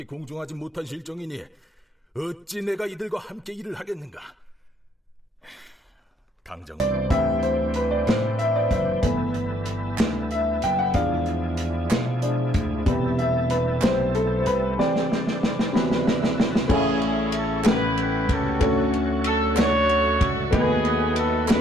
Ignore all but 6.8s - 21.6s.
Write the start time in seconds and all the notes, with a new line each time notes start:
Already playing: B2 E3 D4 C5 D5
6.80 C2 D5
7.09 D2 E3 G3 C4 D4 G4 E5, kick, closed hi-hat
7.43 C5, closed hi-hat
7.74 B4, closed hi-hat
7.91 D5
8.06 A2 C5, snare, closed hi-hat
8.39 E5, closed hi-hat
8.56 D5
8.71 F#1 E5, kick, closed hi-hat
9.02 G1 E3 G3 A3 B3 E4 A4, kick, closed hi-hat
9.34 closed hi-hat
9.66 closed hi-hat
9.98 D2, snare, clap, closed hi-hat
10.31 E5, closed hi-hat
10.62 F#1 G5, closed hi-hat
10.79 F#5
10.93 E2 F3 G#3 D4 E4 G#4 F5, kick, closed hi-hat
11.26 closed hi-hat
11.57 closed hi-hat
11.90 B2, snare, clap, closed hi-hat
12.22 F3 G#3 D4, closed hi-hat
12.54 D2, kick, closed hi-hat
12.85 E1 C3 G3 A3 B3 E4 A4, kick, closed hi-hat
13.19 E5, closed hi-hat
13.50 B4, closed hi-hat
13.81 B1 G3 C4 B4 C5, snare, clap, closed hi-hat
14.15 A4, closed hi-hat
14.39 C5
14.46 C2 B4, closed hi-hat
14.78 E3 G3 C4 D4 A4 D5, snare
14.96 snare
15.12 snare
15.27 snare
15.43 snare
15.59 snare
15.73 D2 C3 E3 F#3 B3 E4 B4, snare
15.91 snare
16.07 E5, snare
16.24 snare
16.38 A5, snare
16.55 snare
16.68 A1 A2 A3 C#4 E4 G#4 C#5, kick, crash
16.73 G#4
17.02 G#4, ride bell
17.32 ride bell
17.37 A4
17.63 A1 A2 G3 A3 B3 C#4 G4 A4 A#4 F#5, snare, clap, ride bell
17.67 C4 E4 G4 B4
17.73 C#4 B4
17.97 B4, ride bell
18.29 C#2 C#4 F#4 A4, kick, ride bell
18.60 D2 D3 A3 C#4 F#4 C#5, kick, ride bell
18.64 F#3 A3 F#4 G#4 C#5
18.70 A4
18.94 ride bell
19.24 A4, ride bell
19.54 A3 D4 F#4 A4 C#5 F#5, clap, ride bell
19.59 F#4, snare
19.89 ride bell
20.21 C#2, kick, ride bell
20.51 D#2 D#3 F#3 A3 B3 D#4 F#4 G#4 A4 B4, kick, ride bell
20.55 D#4
20.60 B4
20.85 ride bell
21.16 A4, ride bell
21.47 A3 B3 C#4 F#4 A4 B4, snare, clap, ride bell
21.51 D#4 F#4